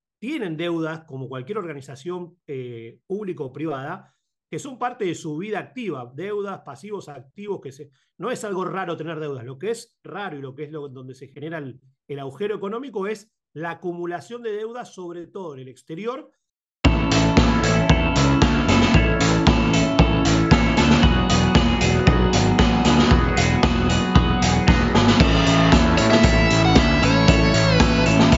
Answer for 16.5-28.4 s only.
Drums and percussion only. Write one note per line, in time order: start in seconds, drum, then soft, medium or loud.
16.85 kick medium
17.11 closed hi-hat medium
17.37 kick loud
17.37 snare loud
17.63 closed hi-hat medium
17.89 kick medium
18.15 closed hi-hat medium
18.42 kick medium
18.42 snare medium
18.68 snare medium
18.68 closed hi-hat medium
18.81 snare medium
18.94 kick loud
19.20 closed hi-hat medium
19.47 kick loud
19.47 snare loud
19.73 closed hi-hat medium
19.99 kick loud
20.25 closed hi-hat medium
20.51 kick loud
20.51 snare loud
20.77 snare medium
20.77 closed hi-hat medium
20.90 snare medium
21.03 kick loud
21.29 closed hi-hat medium
21.55 kick loud
21.55 snare loud
21.81 closed hi-hat medium
22.07 kick medium
22.33 closed hi-hat medium
22.59 kick medium
22.59 snare loud
22.85 snare medium
22.85 closed hi-hat medium
22.98 snare medium
23.11 kick loud
23.37 closed hi-hat medium
23.63 kick loud
23.63 snare loud
23.89 closed hi-hat medium
24.15 kick loud
24.42 closed hi-hat medium
24.68 kick loud
24.68 snare medium
24.95 snare medium
25.07 snare medium
25.20 kick loud
25.20 crash medium
25.46 closed hi-hat medium
25.72 kick loud
25.72 snare loud
25.72 closed hi-hat medium
25.98 closed hi-hat medium
26.12 snare medium
26.23 kick loud
26.23 closed hi-hat medium
26.50 closed hi-hat medium
26.75 kick loud
26.75 snare loud
26.75 closed hi-hat medium
27.02 closed hi-hat medium
27.28 kick loud
27.28 closed hi-hat medium
27.54 closed hi-hat medium
27.80 kick loud
27.80 snare loud
27.80 closed hi-hat medium
28.06 closed hi-hat medium
28.19 snare medium
28.32 kick medium
28.32 closed hi-hat medium